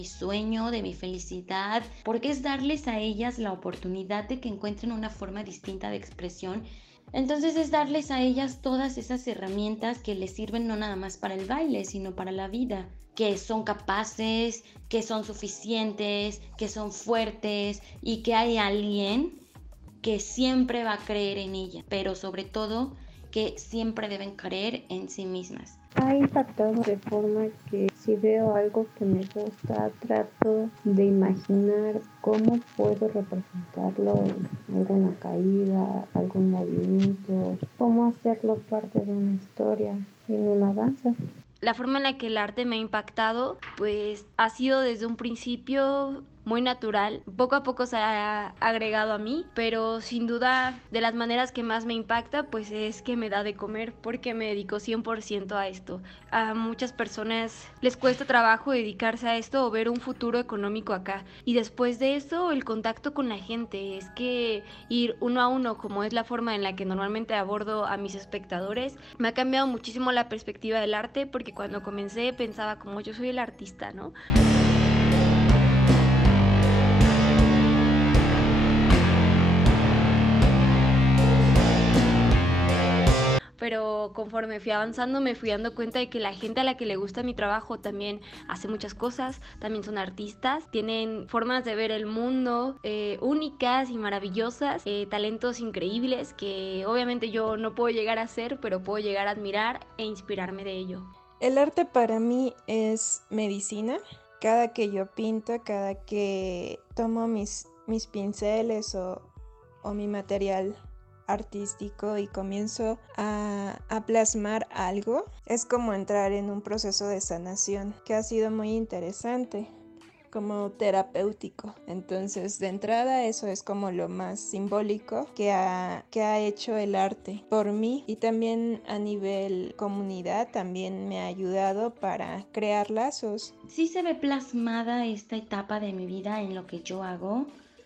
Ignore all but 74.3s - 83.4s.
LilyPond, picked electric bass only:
\new Staff \with { instrumentName = "Picked electric bass" } { \clef bass \time 4/4 \key d \minor \tempo 4 = 79 d,,4. c,4 g,,4 d,8~ | d,4 d,,4 f,,4 d,,4 | c,4. bes,,4 f,4 c8 | }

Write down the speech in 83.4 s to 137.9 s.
Pero conforme fui avanzando me fui fui dando cuenta de que la gente a la que le gusta mi trabajo también hace muchas cosas, también son artistas, tienen formas de ver el mundo eh, únicas y maravillosas, eh, talentos increíbles que obviamente yo no puedo llegar a ser, pero puedo llegar a admirar e inspirarme de ello. El arte para mí es medicina. Cada que yo pinto, cada que tomo mis, mis pinceles o, o mi material artístico y comienzo a, plasmar algo, es como entrar en un proceso de sanación que ha sido muy interesante como terapéutico. Entonces, de entrada, eso es como lo más simbólico que ha, que ha hecho el arte por mí y también a nivel comunidad también me ha ayudado para crear lazos. Sí se ve plasmada esta etapa de mi vida en lo que yo hago.